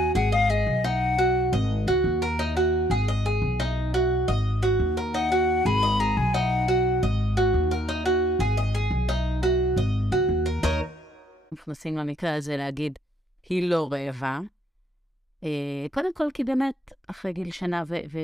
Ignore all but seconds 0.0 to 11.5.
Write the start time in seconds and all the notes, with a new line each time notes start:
Already playing: F#4 G#5
0.15 G#1 G#4 F#5
0.32 D#5 F5
0.50 G#4 D#5
0.67 B1
0.84 D#4 F#5
1.18 F#4
1.52 G#1 D#5
1.87 C#2 F#4
2.04 D#2
2.22 A#4
2.39 D#4
2.57 F#4
2.90 G#1 G#4
3.08 D#5
3.26 G#4
3.42 B1
3.60 D#4
3.94 F#4
4.28 G#1 D#5
4.63 F#4
4.79 D#2
4.97 A#4
5.14 D#4 F#5
5.32 F#4
5.65 G#1 G#4 B5
5.83 D#5
6.00 G#4 A#5
6.17 B1 G#5
6.34 D#4 F#5
6.68 F#4
7.03 G#1 D#5
7.37 F#4
7.54 D#2
7.71 A#4
7.89 D#4
8.05 F#4
8.39 G#1 G#4
8.57 D#5
8.75 G#4
8.91 B1
9.09 D#4
9.43 F#4
9.76 G#1 D#5
10.12 C#2 F#4
10.29 D#2
10.46 A#4
10.63 D#2 D#4 A#4 C#5